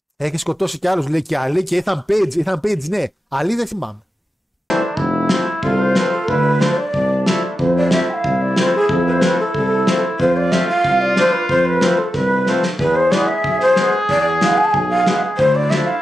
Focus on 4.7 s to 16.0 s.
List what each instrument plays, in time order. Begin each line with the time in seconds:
Already playing: accordion E3 A3 C4, trombone D4
4.97 tuba F1, trombone E4, kick
5.29 accordion F3 A3 C4, snare
5.63 tuba C2, trombone F4, shakuhachi A4, kick
5.79 shakuhachi C5
5.95 accordion F3 A3 C4, shakuhachi B4, snare
6.12 shakuhachi A4
6.28 tuba D2, trombone E4, shakuhachi B4, kick
6.60 accordion F3 A3 D4, shakuhachi C5, snare
6.77 shakuhachi D5
6.93 tuba C2, trombone D4, kick
7.26 accordion F3 A3 E4, snare
7.58 tuba F2, trombone E4, shakuhachi C5, kick
7.76 shakuhachi D5
7.91 accordion F3 A3 C4, shakuhachi E5, snare
8.10 shakuhachi F5 G#5
8.24 tuba C2, kick
8.42 shakuhachi D5
8.56 accordion F3 A3 C4, shakuhachi C5, snare
8.75 shakuhachi G#4
8.89 tuba F2, shakuhachi A4, kick
9.07 shakuhachi B4
9.13 shakuhachi C5
9.21 accordion F3 A3 C4, shakuhachi B4, snare
9.40 shakuhachi A4
9.54 tuba C2, shakuhachi A4, kick
9.87 accordion F3 A3 C4, snare
10.19 tuba F2, trombone F4, shakuhachi C5, kick
10.37 shakuhachi D5
10.52 accordion F3 A3 C4, shakuhachi E5, snare
10.68 shakuhachi F5
10.84 tuba C2, kick
11.01 shakuhachi D5
11.16 accordion F3 A3 D4, shakuhachi C5, snare
11.33 shakuhachi B4
11.49 tuba F2, shakuhachi C5, kick
11.66 shakuhachi B4
11.81 accordion F3 A3 C4, snare
11.98 shakuhachi A4
12.14 tuba C2, shakuhachi B4, kick, snare
12.47 accordion F3 A3 C4, snare
12.63 snare
12.79 tuba E2, trombone G#4, shakuhachi B4, kick
12.96 shakuhachi C5
13.11 accordion E3 G#3 B3, shakuhachi D5, snare
13.27 shakuhachi E5
13.44 tuba B1, kick
13.60 shakuhachi C5, snare
13.76 accordion E3 G#3 B3, snare
14.09 tuba E2, shakuhachi D5, kick
14.41 accordion E3 G#3 B3, shakuhachi F5, snare
14.58 shakuhachi G#5
14.65 shakuhachi A5
14.71 tuba B1, shakuhachi G#5, kick
14.90 shakuhachi F5
15.06 accordion E3 G#3 B3, snare
15.38 tuba D2, trombone E4, shakuhachi C5, kick
15.55 shakuhachi D5
15.70 accordion F3 A3 D4, shakuhachi E5, snare
15.87 shakuhachi F5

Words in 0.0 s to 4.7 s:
έχει σκοτώσει κι άλλους, λέει και Ali και Ethan Page. Ethan Page, ναι. Ali δεν θυμάμαι.